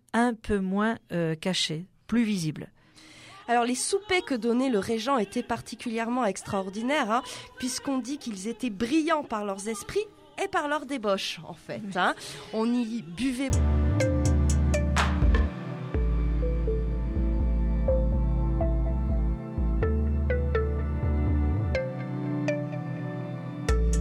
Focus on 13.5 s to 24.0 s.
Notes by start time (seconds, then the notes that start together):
Already playing: B2 C3 E3 F#3 D4
13.53 D2, closed hi-hat
13.89 A2
14.00 C5, closed hi-hat
14.07 D2
14.25 D2, closed hi-hat
14.50 closed hi-hat
14.74 D5, closed hi-hat
14.98 clap, closed hi-hat
15.22 D2, kick
15.35 cross-stick
15.94 A1 C3 E3 G3 A3 E4 A4
16.42 B4
16.67 A4
17.16 A1
17.40 A1
17.88 A1 C5
18.13 A1
18.61 A1 E5
18.85 B1
19.09 A1
19.58 A1
19.82 D2 B2 F#3 D4 A4
20.30 B4
20.55 A4
21.03 D2
21.27 D2
21.51 A2
21.64 D2
21.75 C5
22.48 D5
23.69 A1 A4, kick, closed hi-hat
23.93 closed hi-hat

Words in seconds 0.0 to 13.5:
un peu moins euh, caché, plus visible. Alors les soupers que donnait le régent étaient particulièrement extraordinaires, hein, puisqu'on dit qu'ils étaient brillants par leurs esprits et par leur débauche en fait. Hein. On y buvait